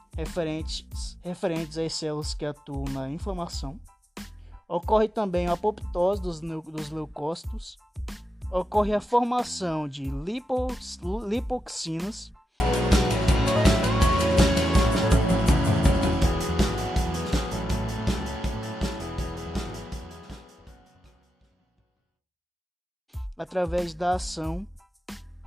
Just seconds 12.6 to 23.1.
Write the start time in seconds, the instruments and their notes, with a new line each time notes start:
Already playing: picked electric bass B1, overdriven electric guitar E3 F#3 B3 F#4, clean electric guitar G#3 B3 F#4, analog synth lead B4
12.73 overdriven electric guitar F#3, clean electric guitar B3 F#4, ride, shaker
12.84 shaker
12.91 clean electric guitar G#3 B3 F#4, overdriven electric guitar F#4, kick, snare, ride, shaker
13.10 picked electric bass A1, overdriven electric guitar A2, clean electric guitar F#3 C#4 E4, ride, shaker
13.28 overdriven electric guitar A2, clean electric guitar F#3 C#4 E4, kick, ride, shaker
13.38 picked electric bass A1
13.47 clean electric guitar C#4 E4, analog synth lead C#5, ride, shaker
13.56 picked electric bass A2, analog synth lead D#5, shaker
13.64 overdriven electric guitar A2, clean electric guitar F#3 C#4 E4, analog synth lead E5, kick, snare, ride, shaker
13.82 picked electric bass A1, overdriven electric guitar F#3, clean electric guitar C#4 E4, analog synth lead C#5, ride, shaker
14.00 picked electric bass E2, clean electric guitar F#3 C#4 E4, overdriven electric guitar C#4, kick, ride, shaker
14.12 shaker
14.19 overdriven electric guitar A2, clean electric guitar C#4 E4, ride, shaker
14.30 shaker
14.37 clean electric guitar F#3 C#4 E4, overdriven electric guitar C#4, kick, snare, ride, shaker
14.56 picked electric bass E2, overdriven electric guitar E4, snare, ride, shaker
14.65 shaker
14.74 overdriven electric guitar A2, clean electric guitar F#3 C#4 E4, kick, snare, shaker
14.83 picked electric bass A1, shaker
14.91 clean electric guitar E4, snare, shaker
14.96 clean electric guitar C#4
15.02 picked electric bass A2, shaker
15.11 overdriven electric guitar A2, clean electric guitar F#3 C#4 E4, kick, high tom, shaker
15.21 shaker
15.29 picked electric bass A1, overdriven electric guitar F#3, clean electric guitar C#4 E4, high tom, shaker
15.47 picked electric bass E2, clean electric guitar F#3 C#4 E4, overdriven electric guitar C#4, kick, mid tom, shaker
15.64 overdriven electric guitar A2, clean electric guitar E4, mid tom, shaker
15.69 clean electric guitar C#4
15.74 shaker
15.84 picked electric bass F#1, clean electric guitar F#3 C#4 E4, overdriven electric guitar C#4, kick, floor tom, shaker
16.02 picked electric bass E1, overdriven electric guitar E4, floor tom, shaker
16.22 picked electric bass E1, overdriven electric guitar E3, clean electric guitar F#3 B3 F#4 G#4, kick, closed hi-hat
16.40 overdriven electric guitar F#3, clean electric guitar B3 F#4 G#4, closed hi-hat
16.49 picked electric bass E2
16.59 clean electric guitar F#3 B3 F#4 G#4, overdriven electric guitar F#3, kick, snare, closed hi-hat
16.68 picked electric bass G#1
16.78 overdriven electric guitar E4, closed hi-hat
16.96 overdriven electric guitar F#3, kick, closed hi-hat
17.06 picked electric bass E2
17.13 overdriven electric guitar B3, clean electric guitar B3 F#4 G#4, closed hi-hat
17.25 snare
17.32 clean electric guitar F#3 B3 F#4 G#4, overdriven electric guitar G#4, kick, snare, closed hi-hat
17.51 picked electric bass A1, overdriven electric guitar A2, clean electric guitar F#3 C#4 E4 A4, closed hi-hat
17.69 overdriven electric guitar A2, clean electric guitar F#3 C#4 E4 A4, kick, closed hi-hat
17.88 overdriven electric guitar F#3, clean electric guitar C#4 E4 A4, closed hi-hat
17.98 picked electric bass A2
18.07 overdriven electric guitar A2, clean electric guitar F#3 C#4 E4 A4, kick, snare, closed hi-hat
18.17 picked electric bass C#2
18.25 overdriven electric guitar C#4, closed hi-hat
18.43 overdriven electric guitar A2, kick, closed hi-hat
18.54 picked electric bass A2
18.63 overdriven electric guitar F#3, clean electric guitar C#4 E4 A4, closed hi-hat
18.81 clean electric guitar F#3 C#4 E4 A4, overdriven electric guitar E4, kick, snare, closed hi-hat
19.00 picked electric bass E1, overdriven electric guitar E3, clean electric guitar F#3 B3 E4 G#4, closed hi-hat
19.17 overdriven electric guitar E3, clean electric guitar F#3 B3 E4 G#4, kick, closed hi-hat
19.35 overdriven electric guitar F#3, clean electric guitar B3 E4 G#4, closed hi-hat
19.46 picked electric bass E2
19.54 clean electric guitar F#3 B3 E4 G#4, overdriven electric guitar F#3, kick, snare, closed hi-hat
19.65 picked electric bass G#1
19.74 overdriven electric guitar E4, closed hi-hat
19.92 overdriven electric guitar F#3, kick, closed hi-hat
20.02 picked electric bass E2
20.10 overdriven electric guitar B3, clean electric guitar B3 E4 G#4, closed hi-hat
20.22 snare
20.27 clean electric guitar F#3 B3 E4 G#4, overdriven electric guitar G#4, kick, snare, closed hi-hat
20.48 overdriven electric guitar B3, clean electric guitar B3 E4 G#4, closed hi-hat
20.58 picked electric bass F1
20.65 picked electric bass F#1, overdriven electric guitar F#2, clean electric guitar F#3 B3 C#4 F#4, kick, closed hi-hat
20.85 overdriven electric guitar C#3, clean electric guitar B3 C#4 F#4, closed hi-hat
20.95 picked electric bass F#2
21.03 clean electric guitar F#3 B3 C#4 F#4, overdriven electric guitar F#3, kick, cross-stick, closed hi-hat
21.14 picked electric bass C#2
21.22 overdriven electric guitar C#4, closed hi-hat
21.40 overdriven electric guitar F#3, kick, snare
21.51 picked electric bass F#2
21.59 picked electric bass A#1, overdriven electric guitar B3, clean electric guitar B3 C#4 F#4, high tom
21.78 picked electric bass G#1, clean electric guitar F#3 B3 C#4 F#4, overdriven electric guitar F#4, kick, mid tom
21.96 picked electric bass F#1, overdriven electric guitar B3, clean electric guitar B3 C#4 F#4, floor tom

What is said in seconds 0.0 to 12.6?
referentes, referentes às células que atuam na inflamação. Ocorre também a apoptose dos, dos leucócitos. Ocorre a formação de lipoxinas